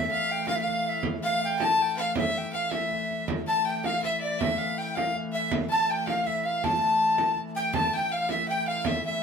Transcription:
Already playing: hurdy-gurdy A2 E3, recorder E5
0.11 fiddle F5
0.31 recorder G5
0.47 fiddle F5, recorder F5, frame drum
0.56 recorder E5
0.61 fiddle F5, recorder F5
0.67 frame drum
0.89 recorder E5
1.03 frame drum
1.23 fiddle F5, recorder F5
1.44 recorder G5
1.59 fiddle A5, frame drum
1.64 recorder A5
1.78 frame drum
1.82 recorder G5
1.97 fiddle F5, recorder F5
2.16 fiddle E5, recorder E5, frame drum
2.38 recorder G5
2.53 fiddle F5, recorder F5, frame drum
2.70 fiddle E5, recorder E5, frame drum
2.91 frame drum
3.10 frame drum
3.28 hurdy-gurdy A2 E3, frame drum
3.47 fiddle A5, recorder A5
3.65 fiddle G5, recorder G5
3.84 fiddle F5, recorder F5, frame drum
4.02 fiddle E5, recorder E5, frame drum
4.20 fiddle D5, recorder D5
4.39 fiddle E5, recorder E5, frame drum
4.58 fiddle F5
4.78 fiddle G5, recorder G5
4.95 fiddle F5, recorder F5, frame drum
5.15 frame drum
5.32 fiddle E5, recorder E5
5.51 frame drum
5.69 fiddle A5, recorder A5
5.89 fiddle G5, recorder G5
6.06 fiddle F5, recorder F5, frame drum
6.25 fiddle E5, recorder E5, frame drum
6.44 fiddle F5, recorder F5
6.64 recorder A5, fiddle A5, frame drum
6.82 frame drum
7.18 frame drum
7.37 frame drum
7.55 fiddle G5, recorder G5
7.74 hurdy-gurdy A2 E3, fiddle A5, recorder A5, frame drum
7.94 fiddle G5, recorder G5
8.12 fiddle F5, recorder F5
8.29 fiddle E5, recorder E5, frame drum
8.48 fiddle G5, recorder G5
8.68 fiddle F5, recorder F5
8.85 fiddle E5, recorder E5, frame drum
9.05 fiddle E5, recorder E5

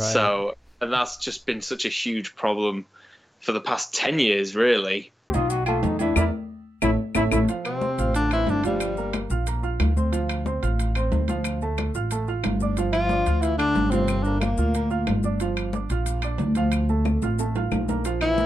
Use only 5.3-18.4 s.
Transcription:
5.34 upright bass B1, grand piano D#4 D#5 D#6, trombone F4, low agogo, maracas
5.50 trombone F#4, high conga, low agogo, maracas
5.66 grand piano A3 A4 A5, trombone F4, high conga, low agogo, claves, maracas
5.83 upright bass E2, trombone D#4, high conga, low timbale, maracas
5.99 grand piano E3 E4 E5, trombone D4, high conga, low agogo, maracas
6.16 upright bass E2, trombone E4, grand piano A#4 D5 E5, high conga, high timbale, claves, maracas
6.82 upright bass A1, trombone E4, grand piano A4 C#5 E5, high conga, high timbale, claves, maracas
7.15 upright bass A1, trombone E4, grand piano A4 C#5 E5, high conga, high timbale, claves, maracas
7.31 upright bass A1, trombone E4, grand piano A4 C#5 E5, high conga, high timbale, claves, maracas
7.48 grand piano F3 F4 F5, high conga, high timbale, maracas
7.65 trombone C3, tenor saxophone C4, high conga, high timbale, claves, maracas
7.81 grand piano C4 C5 C6, high conga, low timbale, maracas
7.98 upright bass A1, grand piano F4 F5 F6, high timbale, maracas
8.14 trombone D3, tenor saxophone D4, high conga, high timbale, maracas
8.31 trombone E3, grand piano C4 C5 C6, tenor saxophone E4, high conga, high timbale, claves, maracas
8.47 upright bass G1, trombone D3, tenor saxophone D4, high conga, low timbale, maracas
8.64 trombone G2, grand piano F3 F4 F5, tenor saxophone G3, high conga, high timbale, maracas
8.80 high conga, high timbale, claves, maracas
8.97 grand piano A#3 A#4 A#5, high conga, maracas
9.13 high conga, high timbale, low timbale, claves, maracas
9.30 upright bass A#1, grand piano F4 F5 F6, high conga, maracas
9.47 grand piano A#3 A#4 A#5, high conga, high timbale, maracas
9.63 grand piano F4 F5 F6, high conga, maracas
9.80 upright bass D2, high conga, high timbale, low timbale, claves, maracas
9.96 grand piano C4 C5 C6, high conga, maracas
10.12 grand piano F3 F4 F5, high timbale, maracas
10.29 high conga, high timbale, claves, maracas
10.46 grand piano C4 C5 C6, high conga, low timbale, maracas
10.62 upright bass A1, grand piano F4 F5 F6, high timbale, maracas
10.79 high conga, high timbale, maracas
10.95 grand piano C4 C5 C6, high conga, high timbale, claves, maracas
11.12 upright bass D2, high conga, low timbale, maracas
11.28 grand piano F3 F4 F5, high conga, high timbale, maracas
11.44 high conga, high timbale, claves, maracas
11.61 grand piano A3 A4 A5, high conga, maracas
11.78 high conga, high timbale, low timbale, claves, maracas
11.94 upright bass A1, grand piano F4 F5 F6, high conga, maracas
12.11 grand piano A3 A4 A5, high conga, high timbale, maracas
12.27 grand piano F4 F5 F6, high conga, maracas
12.44 upright bass G1, high conga, high timbale, low timbale, claves, maracas
12.60 grand piano D4 D5 D6, high conga, maracas
12.77 grand piano F3 F4 F5, high conga, high timbale, maracas
12.93 trombone F3, tenor saxophone F4, high conga, high timbale, claves, maracas
13.09 grand piano D4 D5 D6, high conga, low timbale, maracas
13.26 upright bass D2, grand piano F4 F5 F6, high timbale, maracas
13.41 trombone E3, tenor saxophone E4, high conga, high timbale, maracas
13.57 trombone D3, tenor saxophone D4, grand piano D4 D5 D6, high conga, high timbale, claves, maracas
13.75 upright bass G1, high conga, low timbale, maracas
13.90 trombone C3, grand piano F3 F4 F5, tenor saxophone C4, high conga, high timbale, maracas
14.08 high timbale, claves, maracas
14.23 trombone D3, grand piano A#3 A#4 A#5, tenor saxophone D4, high conga, maracas
14.40 trombone A#2, tenor saxophone A#3, high conga, high timbale, low timbale, claves, maracas
14.57 upright bass D2, grand piano F4 F5 F6, high conga, maracas
14.74 grand piano A#3 A#4 A#5, high conga, high timbale, maracas
14.90 grand piano F4 F5 F6, high conga, maracas
15.07 upright bass G1, high conga, high timbale, low timbale, claves, maracas
15.23 grand piano D4 D5 D6, high conga, maracas
15.40 grand piano F3 F4 F5, high conga, high timbale, maracas
15.57 high conga, high timbale, claves, maracas
15.73 grand piano D4 D5 D6, high conga, low timbale, maracas
15.89 upright bass A#1, grand piano F4 F5 F6, high timbale, maracas
16.06 high conga, high timbale, maracas
16.22 grand piano D4 D5 D6, high conga, high timbale, claves, maracas
16.38 upright bass D2, high conga, low timbale, maracas
16.55 grand piano F3 F4 F5, high conga, high timbale, maracas
16.72 high conga, high timbale, claves, maracas
16.89 grand piano A3 A4 A5, high conga, maracas
17.05 high conga, high timbale, claves, maracas
17.22 upright bass A1, grand piano F4 F5 F6, high conga, high timbale, maracas
17.39 grand piano A3 A4 A5, high conga, high timbale, maracas
17.55 grand piano F4 F5 F6, high conga, low timbale, maracas
17.71 upright bass A#1, high conga, low timbale, claves, maracas
17.88 grand piano A#3 A#4 A#5, high conga, low timbale, maracas
18.05 grand piano F3 F4 F5, high timbale, maracas
18.21 trombone E3, tenor saxophone E4, high conga, high timbale, claves, maracas
18.38 grand piano A#3 A#4 A#5, high conga, low timbale, maracas

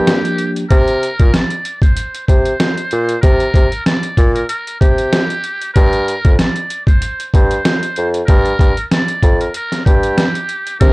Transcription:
Already playing: bassoon G2, tine electric piano F3 A#3 D4 G4, string section G3 D4 G4 A#4, muted trumpet G4
0.07 snare, closed hi-hat
0.25 closed hi-hat
0.38 closed hi-hat
0.56 closed hi-hat
0.70 bassoon C3, muted trumpet A#4, kick, closed hi-hat
0.88 closed hi-hat
1.03 closed hi-hat
1.19 bassoon A#2, kick, closed hi-hat
1.34 muted trumpet D5, snare, closed hi-hat
1.50 closed hi-hat
1.65 closed hi-hat
1.82 muted trumpet C5, kick, closed hi-hat
1.97 closed hi-hat
2.15 closed hi-hat
2.27 bassoon C3, muted trumpet C5, kick, closed hi-hat
2.45 closed hi-hat
2.60 snare, closed hi-hat
2.77 closed hi-hat
2.91 bassoon A#2, closed hi-hat
3.09 closed hi-hat
3.21 bassoon C3, muted trumpet A#4, kick, closed hi-hat
3.40 closed hi-hat
3.54 bassoon C3, kick, closed hi-hat
3.72 closed hi-hat
3.86 muted trumpet D5, snare, closed hi-hat
4.03 closed hi-hat
4.17 bassoon A#2, kick, closed hi-hat
4.35 muted trumpet A#4, closed hi-hat
4.49 muted trumpet A#4, closed hi-hat
4.67 closed hi-hat
4.81 bassoon C3, muted trumpet G4, kick, closed hi-hat
4.98 closed hi-hat
5.13 snare, closed hi-hat
5.30 closed hi-hat
5.44 closed hi-hat
5.62 closed hi-hat
5.74 bassoon G2, muted trumpet A#4, kick, closed hi-hat
5.93 closed hi-hat
6.08 closed hi-hat
6.25 bassoon F2, kick, closed hi-hat
6.39 muted trumpet D5, snare, closed hi-hat
6.56 closed hi-hat
6.70 closed hi-hat
6.86 muted trumpet C5, kick, closed hi-hat
7.02 closed hi-hat
7.20 closed hi-hat
7.34 bassoon G2, muted trumpet C5, kick, closed hi-hat
7.51 closed hi-hat
7.65 snare, closed hi-hat
7.83 closed hi-hat
7.96 bassoon F2, closed hi-hat
8.14 closed hi-hat
8.26 bassoon G2, muted trumpet A#4, kick, closed hi-hat
8.45 closed hi-hat
8.59 bassoon G2, kick, closed hi-hat
8.77 closed hi-hat
8.91 muted trumpet D5, snare, closed hi-hat
9.08 closed hi-hat
9.23 bassoon F2, kick, closed hi-hat
9.41 muted trumpet A#4, closed hi-hat
9.54 muted trumpet A#4, closed hi-hat
9.72 snare, closed hi-hat
9.85 bassoon G2, muted trumpet G4, kick, closed hi-hat
10.03 closed hi-hat
10.18 snare, closed hi-hat
10.35 closed hi-hat
10.49 closed hi-hat
10.67 closed hi-hat
10.80 string section C3 D#3 A#3 D4, bassoon C3, tine electric piano D#3 C4 D4 A#4, muted trumpet A#4, kick, closed hi-hat

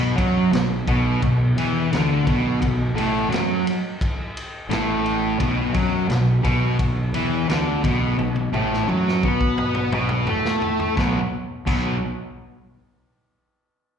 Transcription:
Already playing: fingered electric bass B1, distorted electric guitar B2
0.17 fingered electric bass F#2, distorted electric guitar F#3, kick, ride
0.53 fingered electric bass B1, distorted electric guitar B2, snare, ride
0.87 fingered electric bass B1, distorted electric guitar B2, kick, ride
1.22 fingered electric bass B1, distorted electric guitar B2, kick, ride
1.56 fingered electric bass E2, distorted electric guitar E3, ride
1.92 fingered electric bass D2, distorted electric guitar D3, snare, ride
2.27 fingered electric bass B1, distorted electric guitar B2, kick, ride
2.62 fingered electric bass B1, distorted electric guitar B2, kick, ride
2.94 fingered electric bass A1, distorted electric guitar A2, ride
3.28 fingered electric bass F#2, distorted electric guitar F#3
3.32 snare, ride
3.67 ride
4.01 kick, ride
4.37 ride
4.69 fingered electric bass A1, distorted electric guitar A2, snare, ride
5.06 ride
5.39 fingered electric bass B1, distorted electric guitar B2, kick, ride
5.74 fingered electric bass F#2, distorted electric guitar F#3, kick, ride
6.08 fingered electric bass B1, distorted electric guitar B2, snare, ride
6.43 fingered electric bass B1, distorted electric guitar B2, kick, ride
6.79 fingered electric bass B1, distorted electric guitar B2, kick, ride
7.13 fingered electric bass E2, distorted electric guitar E3, ride
7.49 fingered electric bass D2, distorted electric guitar D3, snare, ride
7.84 fingered electric bass B1, distorted electric guitar B2, kick, ride
8.18 fingered electric bass B1, distorted electric guitar B2, high tom
8.36 high tom
8.53 fingered electric bass A1, distorted electric guitar A2, high tom
8.73 snare
8.87 fingered electric bass F#2, distorted electric guitar F#3, mid tom
9.08 snare
9.23 fingered electric bass B2, distorted electric guitar B3, kick
9.41 kick
9.58 mid tom
9.75 mid tom
9.89 fingered electric bass B1, distorted electric guitar B2, mid tom
10.09 mid tom
10.26 fingered electric bass A2, distorted electric guitar A3, floor tom
10.45 snare
10.62 floor tom
10.79 floor tom
10.96 fingered electric bass B1, distorted electric guitar B2 F#3 B3, kick, snare
11.66 fingered electric bass B1, distorted electric guitar B2 F#3 B3, kick, crash

